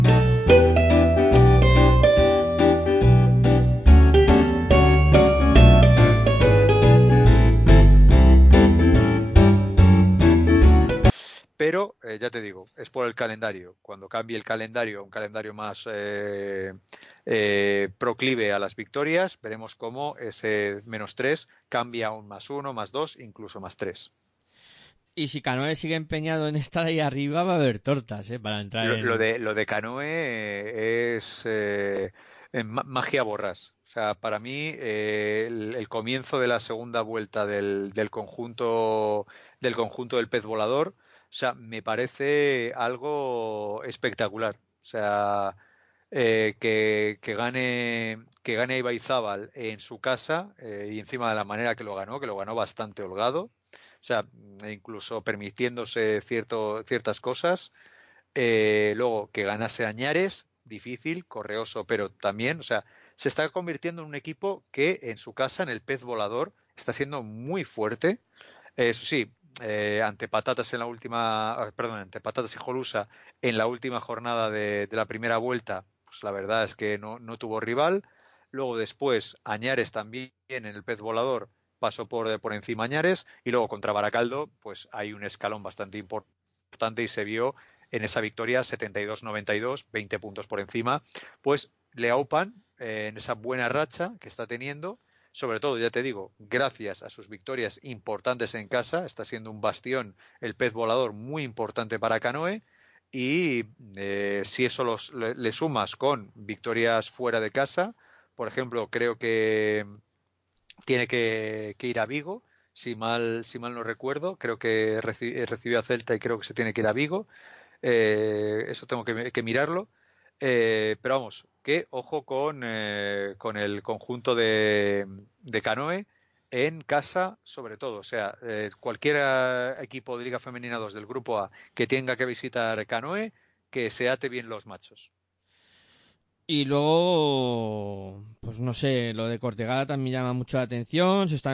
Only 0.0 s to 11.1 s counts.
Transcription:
Already playing: upright bass B1
0.04 steel-string acoustic guitar B2 F#3 A3 D#4 F#4 A4
0.46 upright bass E2, steel-string acoustic guitar E3 B3 D4 G4 B4
0.76 steel-string acoustic guitar E5
0.90 steel-string acoustic guitar E3 B3 D4 G4
1.16 steel-string acoustic guitar B3 D4 G4
1.31 upright bass B1, steel-string acoustic guitar E3 B3 D4 G4
1.35 steel-string acoustic guitar D5
1.62 steel-string acoustic guitar C5
1.75 steel-string acoustic guitar E3 B3 D4 G4
2.03 steel-string acoustic guitar D5
2.16 upright bass E2, steel-string acoustic guitar E3 B3 D4 G4
2.58 steel-string acoustic guitar E3 B3 D4 G4
2.86 steel-string acoustic guitar B3 D4 G4
3.01 upright bass B1, steel-string acoustic guitar E3 B3 D4 G4
3.44 steel-string acoustic guitar E3 B3 D4 G4
3.86 upright bass D2, steel-string acoustic guitar D3 F#3 A3 C#4 F#4
4.14 steel-string acoustic guitar G4
4.28 upright bass E2, steel-string acoustic guitar D3 F#3 A3 C#4 F#4 A4
4.70 upright bass D2, steel-string acoustic guitar D3 F#3 A3 C#4 F#4 C#5
5.12 upright bass C#2, steel-string acoustic guitar D3 F#3 A3 C#4 F#4 D5
5.40 steel-string acoustic guitar A3 C#4 F#4
5.55 upright bass B1, steel-string acoustic guitar B2 F3 A3 D4 A4 E5
5.83 steel-string acoustic guitar D5
5.96 upright bass A1, steel-string acoustic guitar B2 F3 A3 D4 A4
6.26 steel-string acoustic guitar C#5
6.40 upright bass G#1, steel-string acoustic guitar E3 B3 D4 G#4 B4
6.69 steel-string acoustic guitar G#4
6.82 upright bass B1, steel-string acoustic guitar E3 B3 D4 G#4
7.09 steel-string acoustic guitar B3 D4 G#4
7.24 upright bass A1, steel-string acoustic guitar E3 G3 C4 E4 A4
7.66 upright bass G1, steel-string acoustic guitar E3 G3 C4 E4 A4
8.09 upright bass C2, steel-string acoustic guitar E3 G3 C4 E4 A4
8.50 upright bass E2, steel-string acoustic guitar E3 G3 C4 E4 A4
8.79 steel-string acoustic guitar C4 E4 A4
8.93 upright bass A2, steel-string acoustic guitar E3 G3 C#4 E4 A4
9.35 upright bass G2, steel-string acoustic guitar E3 G3 C#4 E4 A4
9.77 upright bass F#2, steel-string acoustic guitar E3 G3 C#4 E4 A4
10.19 upright bass E2, steel-string acoustic guitar E3 G3 C#4 E4 A4
10.47 steel-string acoustic guitar C#4 E4 A4
10.61 upright bass D2, steel-string acoustic guitar D3 F#3 A3 C#4 F#4
10.88 steel-string acoustic guitar B4, muted upright bass stroke
11.03 upright bass A2, steel-string acoustic guitar D3 F#3 A3 C#4 F#4 C#5

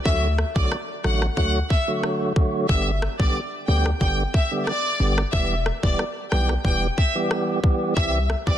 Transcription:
0.05 808-style bass D2, tonewheel organ D3 F#3 A3 F#4, violin section E5, kick
0.38 cross-stick
0.55 808-style bass B1, tonewheel organ D3 F#3 A3 F#4, violin section D5, kick
0.72 cross-stick
1.04 808-style bass A1, tonewheel organ D3 F#3 A3 F#4, violin section F#5, cross-stick
1.22 cross-stick
1.37 808-style bass D2, tonewheel organ D3 F#3 A3 F#4, violin section F#5, kick
1.70 violin section E5, kick
1.88 tonewheel organ D3 F#3 A3 F#4
2.03 cross-stick
2.36 tonewheel organ D3 F#3 A3 F#4, kick
2.69 808-style bass G1, tonewheel organ D3 G3 B3 G4, violin section E5, kick
3.02 cross-stick
3.19 808-style bass B1, tonewheel organ D3 G3 B3 G4, violin section D5, kick
3.68 808-style bass D2, tonewheel organ D3 G3 B3 G4, violin section G5
3.86 cross-stick
4.01 808-style bass G1, tonewheel organ D3 G3 B3 G4, violin section G5, kick
4.34 violin section E5, kick
4.51 tonewheel organ D3 G3 B3 G4
4.67 violin section D5, cross-stick
5.00 808-style bass G1, tonewheel organ D3 G3 B3 G4
5.18 cross-stick
5.33 808-style bass E1, tonewheel organ E3 G3 B3 G4, violin section E5, kick
5.66 cross-stick
5.83 808-style bass E1, tonewheel organ E3 G3 B3 G4, violin section D5, kick
5.99 cross-stick
6.32 808-style bass B1, tonewheel organ E3 G3 B3 G4, violin section G5, cross-stick
6.49 cross-stick
6.65 808-style bass E1, tonewheel organ E3 G3 B3 G4, violin section G5, kick
6.98 violin section E5, kick
7.15 tonewheel organ E3 G3 B3 G4
7.31 cross-stick
7.63 tonewheel organ E3 G3 B3 G4, kick
7.97 808-style bass C2, tonewheel organ E3 G3 C4 G4, violin section E5, kick
8.30 cross-stick
8.47 808-style bass C2, tonewheel organ E3 G3 C4 G4, violin section D5, kick

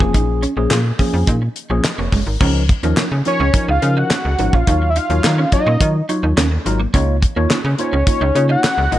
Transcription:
Already playing: tine electric piano F3 A#3 C#4 G#4
0.00 fm bass F1, clean electric guitar A#3, kick
0.14 fm bass A#1, clean electric guitar D#4, kick, closed hi-hat
0.42 clean electric guitar C#4, closed hi-hat
0.57 fm bass A#1, tine electric piano F3 A#3 C#4 G#4, muted clean electric guitar stroke
0.71 fm bass A#2, snare, clap, closed hi-hat
0.99 tine electric piano F3 A#3 C#4 G#4, clean electric guitar C#4, kick, open hi-hat
1.13 fm bass F2
1.27 fm bass A#2, clean electric guitar D#4, kick, closed hi-hat
1.42 muted clean electric guitar stroke
1.56 closed hi-hat
1.70 fm bass A#1, tine electric piano F3 A#3 C#4 G#4, clean electric guitar C#4
1.84 tine electric piano D#5, muted clean electric guitar stroke, snare, clap, closed hi-hat
1.98 fm bass F1, clean electric guitar A#3, tine electric piano C#5
2.12 fm bass F#1, clean electric guitar G#3, kick, open hi-hat
2.27 fm bass G#1, tine electric piano A#4
2.41 fm bass C#2, tine electric piano F3 C#4 D#4 A#4, clean electric guitar C#4, kick, crash
2.69 muted clean electric guitar stroke, kick, closed hi-hat
2.83 fm bass D#2, tine electric piano F3 C#4 D#4 A#4, clean electric guitar A#3, closed hi-hat
2.97 clean electric guitar C#4, snare, clap, closed hi-hat
3.12 fm bass C#3, muted clean electric guitar stroke
3.25 tine electric piano F3 C#4 D#4 A#4, analog synth lead C#5, closed hi-hat
3.40 fm bass C#2, clean electric guitar C#4
3.54 tine electric piano F3 C#4 D#4 A#4, kick, closed hi-hat
3.68 fm bass C#2, clean electric guitar D#4, analog synth lead F5
3.82 fm bass C#3, tine electric piano F3 C#4 D#4 A#4, muted clean electric guitar stroke, closed hi-hat
3.97 clean electric guitar D#4, analog synth lead F#5
4.10 clean electric guitar C#4, snare, clap, closed hi-hat
4.25 fm bass C#2
4.39 fm bass G#1, tine electric piano F3 C#4 D#4 A#4, muted clean electric guitar stroke, closed hi-hat
4.53 fm bass A#1, clean electric guitar C#4, analog synth lead F5, kick
4.67 fm bass D#2, tine electric piano F#3 D#4 F4 C#5, clean electric guitar D#4, kick, closed hi-hat
4.82 muted clean electric guitar stroke
4.90 analog synth lead E5
4.96 clean electric guitar D#4, analog synth lead F5, closed hi-hat
5.09 fm bass D#2, tine electric piano F#3 D#4 F4 C#5, closed hi-hat
5.24 fm bass D#3, snare, clap, closed hi-hat
5.38 clean electric guitar C#4
5.52 tine electric piano F#3 D#4 F4 C#5, analog synth lead D#5, muted clean electric guitar stroke, kick, closed hi-hat
5.66 fm bass A#2, clean electric guitar C#4
5.80 fm bass D#3, tine electric piano F#3 D#4 F4 C#5, muted clean electric guitar stroke, kick, closed hi-hat
6.09 tine electric piano F#3 D#4 F4 C#5, clean electric guitar D#4, closed hi-hat
6.23 fm bass D#2, clean electric guitar D#4
6.37 fm bass D#2, clean electric guitar C#4, snare, clap, closed hi-hat
6.51 muted clean electric guitar stroke
6.66 fm bass G#1, tine electric piano F#3 D#4 F4 A#4, closed hi-hat
6.80 clean electric guitar A#3
6.94 fm bass C#2, tine electric piano A#3 D#4 F4 C#5, clean electric guitar C#4, kick, closed hi-hat
7.22 muted clean electric guitar stroke, kick, closed hi-hat
7.36 fm bass D#2, tine electric piano A#3 D#4 F4 C#5, clean electric guitar A#3
7.50 fm bass C#3, clean electric guitar C#4, snare, clap, closed hi-hat
7.64 fm bass C#3, muted clean electric guitar stroke
7.78 tine electric piano A#3 D#4 F4 C5, analog synth lead C#5, closed hi-hat
7.93 fm bass C#2, clean electric guitar C#4
8.07 tine electric piano A#3 D#4 F4 C#5, kick, closed hi-hat
8.21 fm bass C#2, clean electric guitar D#4
8.35 fm bass C#3, tine electric piano A#3 D#4 F4 C#5, muted clean electric guitar stroke, closed hi-hat
8.49 clean electric guitar D#4, analog synth lead F#5
8.63 clean electric guitar C#4, snare, clap, closed hi-hat
8.78 fm bass C#2
8.92 fm bass G#1, tine electric piano A#3 D#4 F4 D#5, muted clean electric guitar stroke, closed hi-hat

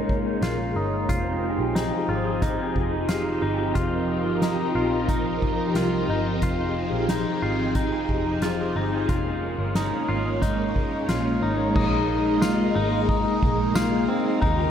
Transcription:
Already playing: picked electric bass G#1, string machine G#3 A#3 C#4, clean electric guitar D#4
0.09 kick
0.42 picked electric bass A#1, clean electric guitar F4, snare, closed hi-hat
0.75 picked electric bass G1, clean electric guitar D#4
1.09 picked electric bass F1, string machine F3 C4 D#4 G4 G#4, clean electric guitar F4, kick, closed hi-hat
1.58 picked electric bass A#1
1.75 clean electric guitar D#4, snare, closed hi-hat
2.09 picked electric bass G#1, clean electric guitar F4
2.42 clean electric guitar D#4, kick, closed hi-hat
2.76 picked electric bass F1, kick
3.09 clean electric guitar F4, snare, closed hi-hat
3.42 picked electric bass G1, clean electric guitar D#4
3.75 picked electric bass F1, clean electric guitar F4, string machine A#4, kick, closed hi-hat
4.25 picked electric bass G1
4.42 clean electric guitar D#4, snare, closed hi-hat
4.75 picked electric bass A#1, clean electric guitar F4
5.09 clean electric guitar D#4, kick, closed hi-hat
5.42 kick
5.75 picked electric bass C2, clean electric guitar F4, snare, closed hi-hat
6.09 picked electric bass G1, clean electric guitar D#4
6.42 picked electric bass F1, clean electric guitar F4, string machine G#4, kick, closed hi-hat
6.92 picked electric bass A#1
7.09 clean electric guitar D#4, snare, closed hi-hat
7.42 picked electric bass G#1, clean electric guitar F4
7.75 clean electric guitar D#4, kick, closed hi-hat
8.09 picked electric bass F1, kick
8.42 clean electric guitar F4, snare, closed hi-hat
8.76 picked electric bass G1, clean electric guitar D#4
9.09 picked electric bass F1, string machine G#3 A#3 C#4, clean electric guitar F4, kick, closed hi-hat
9.59 picked electric bass G1
9.75 clean electric guitar D#4, snare, closed hi-hat
10.08 picked electric bass G#1, clean electric guitar F4
10.42 clean electric guitar D#4, kick, closed hi-hat
10.76 kick
11.09 picked electric bass A#1, clean electric guitar F4, snare, closed hi-hat
11.42 picked electric bass G#1, clean electric guitar D#4
11.76 picked electric bass A#1, string machine G#3 A#3 D#4, clean electric guitar D#4, kick, crash
12.42 clean electric guitar F4, snare, tambourine
12.75 picked electric bass G#1, clean electric guitar D#4
13.09 clean electric guitar D#4, kick, ride
13.43 picked electric bass A#1, kick
13.75 clean electric guitar F4, snare, tambourine
14.09 clean electric guitar C4
14.42 picked electric bass D#2, string machine C#3 D#3 F4 G4, clean electric guitar D#4, kick, ride

